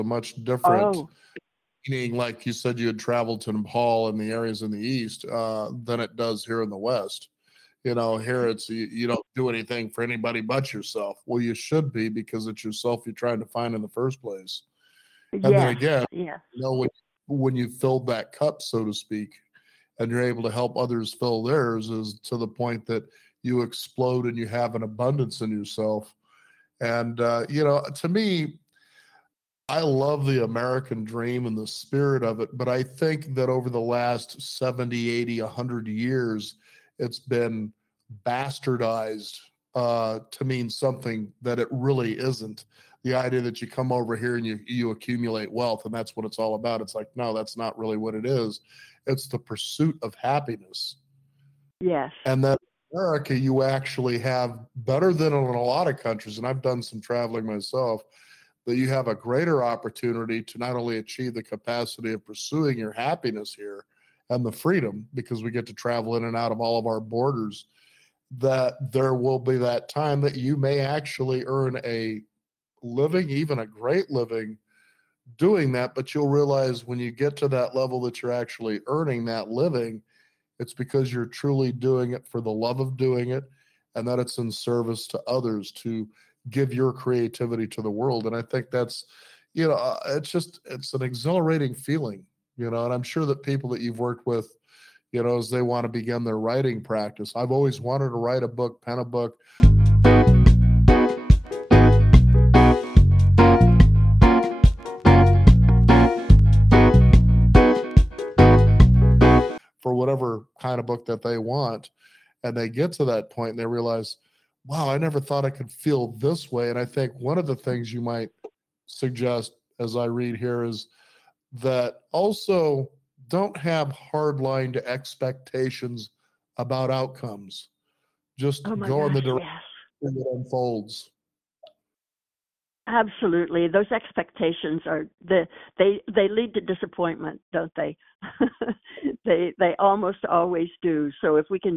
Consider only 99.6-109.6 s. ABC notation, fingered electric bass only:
X:1
M:4/4
L:1/16
Q:1/4=72
K:G#dor
V:1 name="Fingered electric bass" clef=bass
G,,,3 B,,, A,,,2 z4 G,,,2 B,,,3 z | F,,,3 A,,, G,,,2 z4 F,,,2 A,,,3 z | G,,,3 B,,, A,,,2 z4 G,,,2 B,,,3 z |]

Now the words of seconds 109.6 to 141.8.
for whatever kind of book that they want and they get to that point and they realize, wow, I never thought I could feel this way. And I think one of the things you might suggest as I read here is that also don't have hard-lined expectations about outcomes. Just Oh go in the direction yes. that unfolds. Absolutely. Those expectations are the they they lead to disappointment, don't they? they they almost always do. So if we can